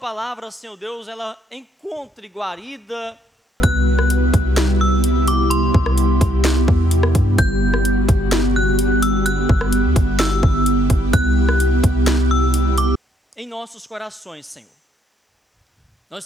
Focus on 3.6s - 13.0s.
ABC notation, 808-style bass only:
X:1
M:4/4
L:1/16
Q:1/4=128
K:Clyd
V:1 name="808-style bass" clef=bass
C,,6 C,,8- C,,2- | C,,2 C,,4 C,,4 E,,4 G,,2 | G,,,6 G,,,8- G,,,2- | G,,,2 G,,,3 D,, G,,,4 G,,,4 G,,,2 |
C,,6 C,,8- C,,2 |]